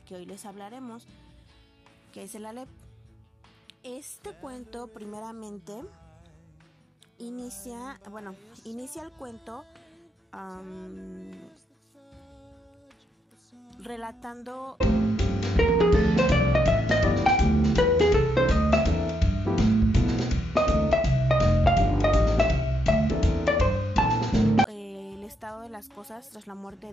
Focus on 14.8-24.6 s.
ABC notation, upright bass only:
X:1
M:3/4
L:1/8
Q:"Swing" 1/4=164
K:Cmix
V:1 name="Upright bass" clef=bass
A,,2 G,,2 _E,, z | D,,2 C,,2 A,,,2 | G,,, z D,,2 E,,2 | C,,2 D,,2 E,,2 |
G,,2 A,,2 =B,,2 | E,,2 D,, z C,,2 | F,,,2 G,,,2 A,,,2 | C,,2 D,, z E,,2 |
G,,2 B,,2 A,,2 |]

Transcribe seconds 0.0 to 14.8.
que hoy les hablaremos, que es el Alep. Este cuento, primeramente, inicia, bueno, inicia el cuento relatando